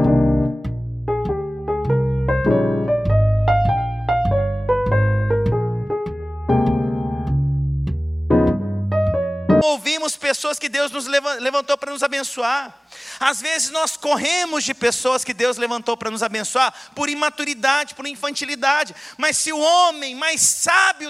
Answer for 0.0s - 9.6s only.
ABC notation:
X:1
M:4/4
L:1/8
Q:"Swing" 1/4=100
K:Cm
V:1 name="Grand piano"
z3 A G A B c | _d =d e f g f _d =B | c B A A4- A | z4 z e _d e |]
V:2 name="Grand piano" clef=bass
[C,E,B,D] z6 z | [_D,F,G,E] z6 z | z4 z [C,A,B,g]3 | z3 [_D,F,_CE] z3 [=D,G,B,E] |]
V:3 name="Upright bass" clef=bass
C,, z B,,,2 D,,2 C,,2 | B,,,2 A,,,2 B,,,2 G,,,2 | A,,,2 B,,, z E,,2 D,,2 | _D,,2 E,,2 G,,2 F,,2 |]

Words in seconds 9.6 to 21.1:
ouvimos pessoas que Deus nos levantou para nos abençoar. Às vezes nós corremos de pessoas que Deus levantou para nos abençoar por imaturidade, por infantilidade. Mas se o homem mais sábio